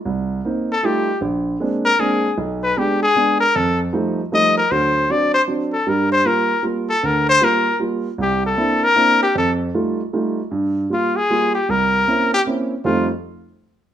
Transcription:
X:1
M:3/4
L:1/8
Q:"Swing" 1/4=155
K:Fmix
V:1 name="Trumpet"
z3 A G2 | z3 B _A2 | z =B G ^G2 _B | A z3 e B |
c2 d c z A | B c B2 z A | B c B2 z2 | G A2 B2 G |
A z4 z | z2 F _A2 G | B3 G z2 | F z4 z |]
V:2 name="Grand piano"
C,,2 [B,CE] z [G,A,EF] z | B,,,2 [_A,B,CD] z [A,B,CD] z | =B,,,2 [^G,=B,D] z [G,B,D] z | F,,2 [F,G,A,E] z [F,G,A,E] z |
[D,,^F,]2 [F,CD] z [F,CD] z | [G,,G,]2 [G,B,F] z [G,B,F] z | D,,2 [G,B,F] z [G,B,F] z | C,,2 [B,CD=E] z [B,CDE] z |
F,,2 [G,A,EF] z [G,A,EF] z | G,,2 [G,B,F] z [G,B,F] z | C,,2 [B,C_D=E] z [B,CDE] z | [F,,F,G,A,E] z4 z |]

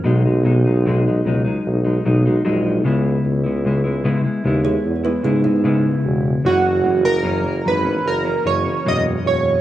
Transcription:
X:1
M:4/4
L:1/16
Q:1/4=75
K:B
V:1 name="Synth keys"
z16 | z16 | F3 A3 B2 A2 c2 d2 c2 |]
V:2 name="Kalimba"
z16 | z6 z [Gc]2 [EB] [CG] [B,E]4- [B,E] | z16 |]
V:3 name="Clean electric guitar" clef=bass
[B,,F,G,D] [F,G,D] [B,,F,G,D] [F,G,D] [B,,F,G,D] [F,G,D] [B,,F,G,D] [F,G,D]2 [F,G,D] [B,,F,G,D] [F,G,D] [F,G,D]2 [C,G,B,E]2- | [C,G,B,E] [G,B,E] [C,G,B,E] [G,B,E] [C,G,B,E] [G,B,E] [C,G,B,E] [G,B,E]2 [G,B,E] [C,G,B,E] [G,B,E] [C,G,B,E]4 | [F,,E,A,C]2 [F,,E,A,C] [E,A,C] [F,,E,A,C] [E,A,C] [F,,E,A,C] [E,A,C]2 [E,A,C] [F,,E,A,C] [E,A,C] [F,,E,A,C]4 |]
V:4 name="Tuba" clef=bass
B,,,6 C,,2 B,,,2 B,,,2 A,,,2 C,,2 | C,,4 z2 D,,2 E,,2 G,,4 E,,,2 | F,,,6 G,,,2 F,,,2 F,,,2 E,,,2 E,,,2 |]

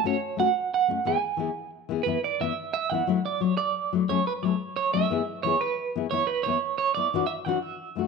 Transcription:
X:1
M:12/8
L:1/8
Q:3/8=119
K:Emix
V:1 name="Clean electric guitar"
c2 f2 f2 g4 z2 | B d e2 e f2 d c d2 z | c B c2 c e3 c B2 z | c B c2 c d2 e f e2 z |]
V:2 name="Nylon-string guitar"
[A,CF] z [A,CF] z2 [A,C] [E,B,EG] z [E,B,EG] z2 [E,B,EG] | [E,B,E] z [E,B,E] z2 [E,B,E] [F,A,E] z F, z2 [F,A,E] | [F,A,CA] z [F,A,CA] z2 [F,A,CA] [E,B,EG] z [E,B,EG] z2 [E,B,EG] | [E,B,E] z [E,B,E] z2 [B,E] [E,DF] z [E,DF] z2 [E,A,DF] |]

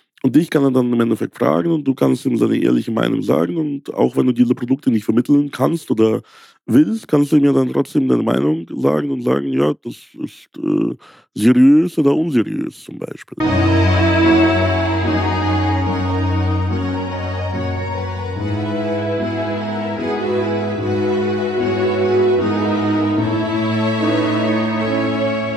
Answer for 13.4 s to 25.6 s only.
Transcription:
X:1
M:3/4
L:1/16
Q:1/4=75
K:F#mix
V:1 name="Violin section"
[cf] [Aa] [cf] [Aa] [cf] [Aa] [cf] [Aa] [cf] [Aa] [cf] [Aa] | [cf] [Aa] [cf] [Aa] [cf] [Aa] [cf] [Aa] [cf] [Aa] [cf] [Aa] | [Gf] [Be] [Gf] [Be] [Gf] [Be] [Gf] [Be] [Gf] [Be] [Gf] [Be] | [Gf] [Be] [Gf] [Be] [Gf] [Be] [Gf] [Be] [Gf] [Be] [Gf] [Be] |
[ce]8 [ce]4 |]
V:2 name="Violin section"
d4 c2 G6 | A4 A2 d2 c2 B2 | B4 G2 A2 B4 | B4 c2 B2 A4 |
=A2 A2 B2 c6 |]
V:3 name="Viola section"
E8 D3 C | D4 C6 z2 | E8 G F E G | F8 D4 |
E4 D4 C4 |]
V:4 name="Grand piano"
F,,4 [A,CF]4 [A,CF]4 | F,,4 [A,CF]4 [A,,CF]4 | G,,4 [B,EF]4 [B,EF]4 | G,,4 [B,EF]4 [B,EF]4 |
=A,,4 [CE=A]4 [CEA]4 |]
V:5 name="Cello section" clef=bass
F,,4 F,,4 F,,4 | F,,4 F,,4 F,,4 | G,,4 G,,4 G,,4 | G,,4 G,,4 G,,4 |
=A,,12 |]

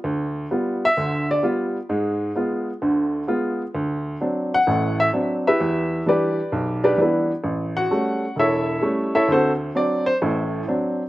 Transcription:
X:1
M:4/4
L:1/8
Q:"Swing" 1/4=130
K:Dmix
V:1 name="Upright piano"
z3 e2 d z2 | z8 | z3 f2 e z [EGBe]- | [EGBe]2 [GBd]3 [DGBd] [B,EGB] z |
z [Ff]3 [EA^ce]3 [EAce] | [CFAc] z d c z4 |]
V:2 name="Upright piano" clef=bass
D,,2 [G,B,=F] z [D,,D,]2 [G,B,F] z | [^G,,^G,]2 [G,B,^E] z [D,,D,]2 [G,B,E] z | D,,2 [F,CD] z [A,,,A,,]2 [F,CD] z | E,,2 [E,G,D] z B,,,2 [E,G,D] z |
A,,,2 [G,A,^C] z E,,,2 [G,A,C] z | D,,2 [F,CD] z [A,,,A,,]2 [F,CD] z |]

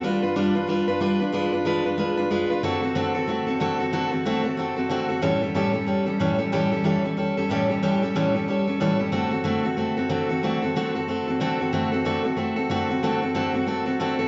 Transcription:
X:1
M:4/4
L:1/8
Q:"Swing" 1/4=185
K:Dmix
V:1 name="Steel-string acoustic guitar"
[G,D=FB] [DFB] [G,DFB] [DFB] [G,DFB] [DFB] [G,DFB] [DFB] | [^G,D^EB] [DEB] [G,DEB] [DEB] [G,DEB] [DEB] [G,DEB] [DEB] | [D,A,CFA] [CFA] [D,A,CFA] [CFA] [A,CFA] [CFA] [D,A,CFA] [CFA] | [D,A,CFA] [CFA] [D,A,CFA] [CFA] [A,CFA] [CFA] [D,A,CFA] [CFA] |
[A,,E,G,^CGA] [G,CGA] [A,,E,G,CGA] [G,CGA] [G,CGA] [G,CGA] [A,,E,G,CGA] [G,CGA] | [A,,E,G,^CGA] [G,CGA] [A,,E,G,CGA] [G,CGA] [G,CGA] [G,CGA] [A,,E,G,CGA] [G,CGA] | [A,,E,G,^CGA] [G,CGA] [A,,E,G,CGA] [G,CGA] [G,CGA] [G,CGA] [A,,E,G,CGA] [G,CGA] | [D,A,CFA] [CFA] [D,A,CFA] [CFA] [A,CFA] [CFA] [D,A,CFA] [CFA] |
[D,A,CFA] [CFA] [D,A,CFA] [CFA] [A,CFA] [CFA] [D,A,CFA] [CFA] | [D,A,CFA] [CFA] [D,A,CFA] [CFA] [A,CFA] [CFA] [D,A,CFA] [CFA] | [D,A,CFA] [CFA] [D,A,CFA] [CFA] [A,CFA] [CFA] [D,A,CFA] [CFA] |]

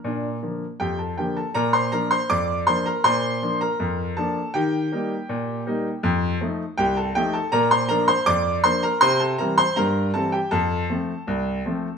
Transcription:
X:1
M:2/4
L:1/16
Q:1/4=80
K:Bb
V:1 name="Grand piano"
[Bb]4 [Gg] [Aa] [Gg] [Aa] | [Bb] [cc'] [Bb] [cc'] [dd']2 [cc'] [Bb] | [cc']3 [Bb]3 [Aa]2 | [Gg]8- |
[Gg]2 z2 [Gg] [Aa] [Gg] [Aa] | [Bb] [cc'] [Bb] [cc'] [dd']2 [cc'] [Bb] | [cc'] [Aa] [Bb] [cc'] [Bb]2 [Aa] [Gg] | [Aa]8 |]
V:2 name="Grand piano" clef=bass
[B,,D]2 [D,F,B,]2 F,,2 [D,F,B,]2 | B,,2 [F,B,D]2 F,,2 [F,B,D]2 | B,,2 [F,B,D]2 F,,2 [F,B,D]2 | E,2 [G,B,E]2 B,,2 [G,B,E]2 |
F,,2 [F,A,E]2 C,,2 [F,A,E]2 | B,,2 [F,B,D]2 F,,2 [F,B,D]2 | C,2 [=E,G,C]2 G,,2 [E,G,C]2 | F,,2 [F,A,C]2 C,,2 [F,A,C]2 |]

